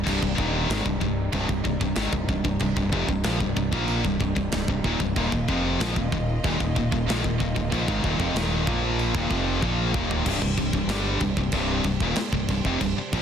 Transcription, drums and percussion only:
0.07 kick medium
0.07 china medium
0.07 crash loud
0.23 kick medium
0.38 kick medium
0.70 snare loud
0.70 china medium
0.86 kick loud
1.01 kick medium
1.32 kick loud
1.32 china medium
1.49 kick medium
1.65 kick medium
1.81 kick medium
1.95 snare loud
1.95 china medium
2.13 kick medium
2.29 kick medium
2.45 kick medium
2.59 kick medium
2.59 china medium
2.77 kick medium
2.93 kick medium
3.09 kick medium
3.24 snare loud
3.24 china medium
3.40 kick medium
3.57 kick medium
3.73 kick medium
3.88 china medium
4.05 kick medium
4.21 kick medium
4.37 kick medium
4.52 snare loud
4.52 china medium
4.68 kick medium
4.84 kick medium
5.00 kick medium
5.16 kick medium
5.16 china medium
5.32 kick medium
5.49 kick medium
5.80 snare loud
5.80 china medium
5.96 kick medium
6.12 kick medium
6.44 kick loud
6.44 china medium
6.60 kick medium
6.76 kick medium
6.92 kick medium
7.09 snare loud
7.09 china medium
7.24 kick medium
7.40 kick medium
7.56 kick medium
7.72 kick medium
7.72 china medium
7.88 kick medium
8.04 kick medium
8.20 kick medium
8.36 snare loud
8.36 china medium
8.67 kick medium
8.99 china medium
9.15 kick loud
9.31 kick medium
9.63 kick medium
9.94 kick medium
10.11 floor tom medium
10.26 kick loud
10.26 crash loud
10.26 crash medium
10.42 kick medium
10.58 kick medium
10.58 crash medium
10.73 kick medium
10.89 snare loud
10.89 crash medium
11.20 kick medium
11.20 crash medium
11.37 kick medium
11.52 kick medium
11.52 crash medium
11.84 kick medium
11.84 crash medium
12.00 kick medium
12.16 snare loud
12.16 crash medium
12.33 kick medium
12.49 kick medium
12.49 crash medium
12.65 kick medium
12.81 kick medium
12.81 crash medium
13.13 kick loud
13.13 crash medium

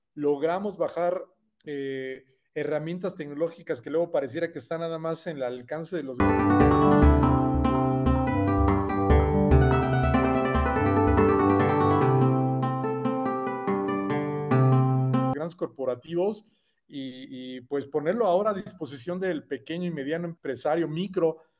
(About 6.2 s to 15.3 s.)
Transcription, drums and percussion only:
6.30 calabash click soft
6.61 calabash thump medium
6.71 calabash click medium
7.02 calabash thump medium
7.23 calabash click medium
7.33 calabash click soft
7.54 calabash thump medium
7.75 calabash click soft
8.06 calabash thump medium
8.16 calabash click soft
8.26 calabash click soft
8.57 calabash thump soft
8.57 calabash click soft
8.68 calabash click medium
8.78 calabash click soft
9.10 calabash thump medium
9.20 calabash click soft
9.50 calabash thump medium
9.71 calabash click medium
9.92 calabash click soft
10.03 calabash thump soft
10.13 calabash click soft
10.24 calabash click soft
10.33 calabash click soft
10.44 calabash click soft
10.55 calabash thump medium
10.55 calabash click soft
10.66 calabash click soft
11.07 calabash thump soft
11.07 calabash click soft
11.17 calabash click medium
11.28 calabash click soft
11.49 calabash click soft
11.69 calabash click soft
11.90 calabash click soft

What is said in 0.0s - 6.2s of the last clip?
logramos bajar eh, herramientas tecnológicas que luego pareciera que están nada más en el alcance de los